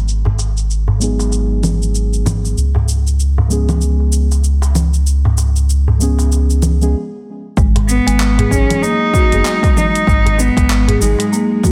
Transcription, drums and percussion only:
0.08 shaker
0.25 darbuka tek, darbuka dum
0.39 darbuka tek, shaker
0.57 shaker
0.71 shaker
0.88 darbuka dum
1.01 shaker
1.19 darbuka tek, shaker
1.32 darbuka ka, shaker
1.63 low conga, shaker
1.82 shaker
1.95 shaker
2.13 shaker
2.26 darbuka dum, low conga, shaker
2.44 darbuka ka, shaker
2.58 shaker
2.75 darbuka tek, darbuka dum
2.89 shaker
3.07 shaker
3.20 shaker
3.38 darbuka dum
3.51 shaker
3.69 darbuka tek, low conga, shaker
3.81 shaker
4.00 darbuka ka
4.13 shaker
4.32 darbuka ka, shaker
4.44 shaker
4.62 darbuka tek, shaker
4.75 low conga, shaker
4.94 shaker
5.07 shaker
5.25 darbuka tek, darbuka dum
5.38 darbuka tek, shaker
5.56 shaker
5.70 shaker
5.88 darbuka dum
6.01 shaker
6.19 darbuka tek, shaker
6.32 darbuka ka, shaker
6.50 shaker
6.62 low conga, shaker
6.82 shaker
7.57 kick, shaker
7.76 closed hi-hat, darbuka tek, darbuka dum
7.89 shaker
8.08 closed hi-hat, shaker
8.20 clap, shaker
8.38 closed hi-hat, darbuka dum
8.51 kick, shaker
8.70 closed hi-hat, darbuka tek, low conga, shaker
8.83 shaker
9.01 darbuka ka
9.14 kick, shaker
9.31 closed hi-hat, darbuka ka, shaker
9.45 clap, shaker
9.63 kick, closed hi-hat, darbuka tek, shaker
9.77 low conga, shaker
9.95 closed hi-hat, shaker
10.07 kick, shaker
10.25 closed hi-hat, darbuka tek, darbuka dum
10.38 darbuka tek, shaker
10.57 kick, closed hi-hat, shaker
10.70 clap, shaker
10.88 closed hi-hat, darbuka dum
11.02 shaker
11.19 closed hi-hat, darbuka tek, shaker
11.33 darbuka ka, shaker
11.64 kick, low conga, shaker

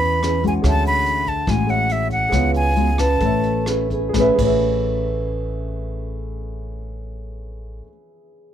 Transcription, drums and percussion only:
0.03 closed hi-hat
0.23 cross-stick, closed hi-hat
0.44 kick, closed hi-hat
0.64 kick, cross-stick, closed hi-hat
0.85 closed hi-hat
1.06 closed hi-hat
1.27 kick, closed hi-hat
1.47 kick, cross-stick, closed hi-hat
1.69 closed hi-hat
1.89 closed hi-hat
2.11 kick, closed hi-hat
2.32 kick, cross-stick, closed hi-hat
2.54 closed hi-hat
2.76 closed hi-hat
2.98 kick, cross-stick, closed hi-hat
3.21 kick, closed hi-hat
3.43 closed hi-hat
3.66 cross-stick, closed hi-hat
3.90 kick, closed hi-hat
4.14 kick, snare
4.39 kick, crash

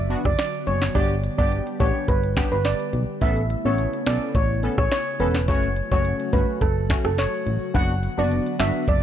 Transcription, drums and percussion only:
0.10 closed hi-hat
0.25 kick, cross-stick
0.39 finger snap, snare, closed hi-hat
0.67 closed hi-hat
0.82 snare
0.95 kick, closed hi-hat
1.10 closed hi-hat
1.24 closed hi-hat
1.39 kick
1.52 closed hi-hat
1.67 closed hi-hat
1.80 kick, closed hi-hat
2.08 kick, closed hi-hat
2.24 closed hi-hat
2.37 finger snap, kick, snare, closed hi-hat
2.65 snare, closed hi-hat
2.80 closed hi-hat
2.93 closed hi-hat
3.21 kick, closed hi-hat
3.37 closed hi-hat
3.50 closed hi-hat
3.78 closed hi-hat
3.93 closed hi-hat
4.07 finger snap, snare, closed hi-hat
4.35 kick, closed hi-hat
4.63 closed hi-hat
4.78 kick, cross-stick
4.91 finger snap, snare, closed hi-hat
5.20 closed hi-hat
5.35 snare
5.48 kick, closed hi-hat
5.63 closed hi-hat
5.76 closed hi-hat
5.92 kick
6.05 closed hi-hat
6.20 closed hi-hat
6.33 kick, closed hi-hat
6.61 kick, closed hi-hat
6.90 finger snap, kick, snare, closed hi-hat
7.05 cross-stick
7.18 snare, closed hi-hat
7.47 closed hi-hat
7.75 kick, closed hi-hat
7.90 closed hi-hat
8.03 closed hi-hat
8.32 closed hi-hat
8.47 closed hi-hat
8.60 finger snap, snare, closed hi-hat
8.88 kick, closed hi-hat

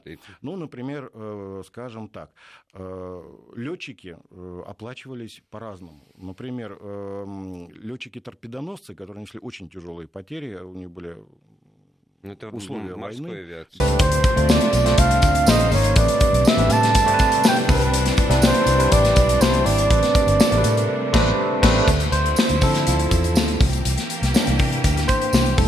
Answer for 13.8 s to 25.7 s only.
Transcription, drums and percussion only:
13.88 closed hi-hat
13.99 kick, closed hi-hat
14.12 closed hi-hat
14.24 kick, closed hi-hat
14.37 closed hi-hat
14.49 snare, tambourine
14.61 closed hi-hat
14.73 closed hi-hat, tambourine
14.86 snare, closed hi-hat
14.98 kick, closed hi-hat, tambourine
15.11 closed hi-hat
15.22 kick, closed hi-hat, tambourine
15.35 closed hi-hat
15.46 snare, tambourine
15.59 closed hi-hat
15.72 open hi-hat, tambourine
15.84 closed hi-hat
15.96 kick, closed hi-hat, tambourine
16.08 closed hi-hat
16.20 kick, closed hi-hat, tambourine
16.34 closed hi-hat
16.45 snare, tambourine
16.58 closed hi-hat
16.70 closed hi-hat, tambourine
16.83 snare, closed hi-hat
16.95 kick, closed hi-hat, tambourine
17.08 closed hi-hat
17.19 kick, closed hi-hat, tambourine
17.32 closed hi-hat
17.44 snare, tambourine
17.56 closed hi-hat
17.69 kick, open hi-hat, tambourine
17.82 closed hi-hat
17.94 closed hi-hat, tambourine
18.06 snare, closed hi-hat
18.17 kick, closed hi-hat, tambourine
18.31 snare, closed hi-hat
18.42 snare, tambourine
18.54 closed hi-hat
18.67 closed hi-hat, tambourine
18.80 closed hi-hat
18.92 kick, closed hi-hat, tambourine
19.05 snare, closed hi-hat
19.16 kick, closed hi-hat, tambourine
19.29 closed hi-hat
19.41 snare, tambourine
19.53 closed hi-hat
19.66 open hi-hat, tambourine
19.78 closed hi-hat
19.90 kick, closed hi-hat
20.03 snare, closed hi-hat
20.15 kick, closed hi-hat, tambourine
20.28 closed hi-hat
20.40 snare, tambourine
20.52 closed hi-hat
20.64 closed hi-hat, tambourine
20.77 closed hi-hat
21.14 kick, snare, crash
21.63 kick, snare, crash
21.88 kick, closed hi-hat, tambourine
22.00 closed hi-hat
22.12 closed hi-hat
22.26 closed hi-hat
22.36 snare, tambourine
22.49 closed hi-hat
22.61 kick, open hi-hat, tambourine
22.75 snare, closed hi-hat
22.87 closed hi-hat, tambourine
22.99 closed hi-hat
23.11 kick, closed hi-hat, tambourine
23.24 closed hi-hat
23.35 snare, tambourine
23.48 closed hi-hat
23.61 kick, open hi-hat, tambourine
23.73 closed hi-hat
23.85 closed hi-hat, tambourine
23.98 snare, closed hi-hat
24.10 closed hi-hat, tambourine
24.23 snare, closed hi-hat
24.34 snare, tambourine
24.47 closed hi-hat
24.59 kick, open hi-hat, tambourine
24.72 closed hi-hat
24.84 kick, closed hi-hat, tambourine
24.97 snare, closed hi-hat
25.08 kick, closed hi-hat, tambourine
25.22 closed hi-hat
25.33 snare, tambourine
25.46 closed hi-hat
25.58 kick, open hi-hat, tambourine

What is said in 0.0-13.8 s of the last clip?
да. Ну, например, э, скажем так, э, летчики э, оплачивались по-разному. Например, летчики-торпедоносцы, которые несли очень тяжелые потери, у них были ну, это условия морской войны, авиации.